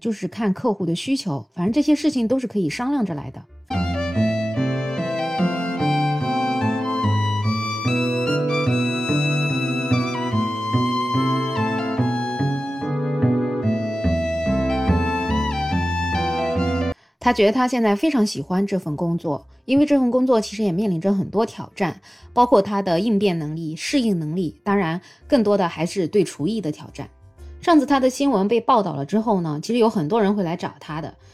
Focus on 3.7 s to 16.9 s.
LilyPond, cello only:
\new Staff \with { instrumentName = "Cello" } { \clef bass \time 4/4 \key a \minor \tempo 4 = 73 f,8 a,8 c8 e8 f8 d8 b,8 a,8 | gis,8 a,8 b,8 d8 b,8 d8 c8 b,8 | a,8 b,8 c8 a,8 b,8 cis8 d8 b,8 | a,8 e,8 c,8 e,8 d,8 f,8 e,8 f,8 | }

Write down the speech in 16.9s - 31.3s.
他觉得他现在非常喜欢这份工作，因为这份工作其实也面临着很多挑战，包括他的应变能力、适应能力，当然更多的还是对厨艺的挑战。上次他的新闻被报道了之后呢，其实有很多人会来找他的，